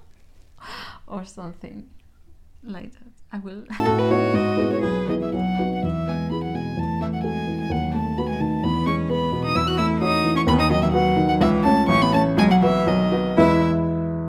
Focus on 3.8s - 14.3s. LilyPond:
<<
  \new Staff \with { instrumentName = "Violin" } { \time 2/4 \key e \major \tempo 4 = 127 a'16 b'16 cis''8 dis''8. cis''16 | b'8 dis''16 e''16 fis''8. fis''16 | e''8 gis''8 b''16 fis''16 gis''8 | a''8 e''16 fis''16 gis''8. gis''16 |
fis''8 a''8 b''16 gis''16 a''8 | b''8 cis'''8 b''8. dis'''16 | e'''16 fis'''16 e'''8 dis'''8. cis'''16 | b''16 dis'''16 dis''16 e''16 fis''8. fis''16 |
e''8 a''8 cis'''16 b''16 a''8 | gis''16 fis''16 e''8 dis''4 | e''8 r4. | }
  \new Staff \with { instrumentName = "Grand piano" } { \time 2/4 \key e \major a,8 <b dis' fis'>8 gis,8 <b e' gis'>8 | b,,8 <b e' gis'>8 b,,8 <b dis' fis'>8 | e,8 b8 <e' gis'>8 b,8 | e,8 a8 <fis' a'>8 e8 |
dis,8 a8 <fis' b'>8 dis8 | e,8 gis8 <gis' b'>8 b,8 | e,8 a8 <fis' cis''>8 e8 | dis,8 fis8 <fis' b'>8 dis8 |
cis,8 <cis' cis''>8 a,,8 <cis' cis''>8 | b,,8 <fis' b'>8 b,,8 <fis' b'>8 | <e, e gis e' b' e''>8 r4. | }
  \new Staff \with { instrumentName = "Cello" } { \clef bass \time 2/4 \key e \major fis'2 | gis'8 dis16 e16 fis8. fis16 | e8 gis8 b16 fis16 gis8 | a8 e16 fis16 gis8. gis16 |
fis8 a8 b16 gis16 a8 | b8 cis'8 b8. dis'16 | e'16 fis'16 e'8 dis'8. cis'16 | b16 dis'16 dis16 e16 fis8. fis16 |
e8 a8 cis'16 b16 a8 | gis16 fis16 e8 dis4 | e'8 r4. | }
>>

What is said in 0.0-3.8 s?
or something like that. I will.